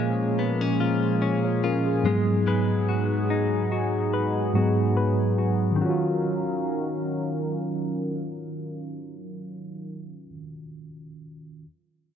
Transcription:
Already playing: A#2 F3 G#3 A#3 C#4 F4 G#4
0.39 B3
0.61 C#4
0.80 F4
1.22 C#4
1.44 F4 C#5
1.64 C#4 F4 A#4
1.87 G#4
2.03 G#2 F#3 G#3 B3 D#4
2.07 G#4
2.47 G#3 B4
2.89 F#4
3.30 D#4
3.72 F#4
4.14 B4
4.53 G#2 F#3 B3 F#4
4.58 G#4
4.97 B4
5.38 F#4
5.71 D#3
5.76 D#3 C#4
5.80 D#3 F#3 C#4 F4 A#4 F5
5.86 C#4 F#4
5.90 F4

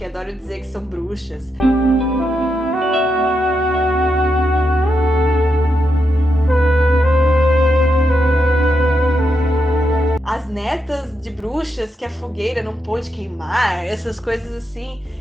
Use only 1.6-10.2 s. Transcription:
Already playing: A1 G3 A3 C4 D4 G4 A4 A5
1.62 C4
2.01 B4
2.20 E4
2.74 D2 D4 F#4
2.82 D5
2.94 E5
4.14 E5
4.88 A4
5.51 F#5
6.49 B4
7.03 C5
8.09 B4
9.19 A4

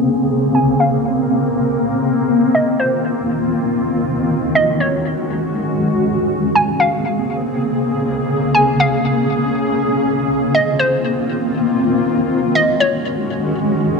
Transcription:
Already playing: C#3 A#3 C4
0.05 A#4
0.55 G#5
0.80 F5
2.05 D#3 F4
2.55 D#5
2.80 C5
4.05 G#3 C#4 F#4
4.55 D#5
4.80 C#5
6.05 C#3 A#3 C4 G#4
6.55 G#5
6.80 F5
8.05 C#4
8.55 G#5
8.80 F5
10.05 D#3 A#3 C4 F4
10.55 D#5
10.79 C5
12.05 D#3 G#3 C#4 F#4
12.55 D#5
12.80 C#5

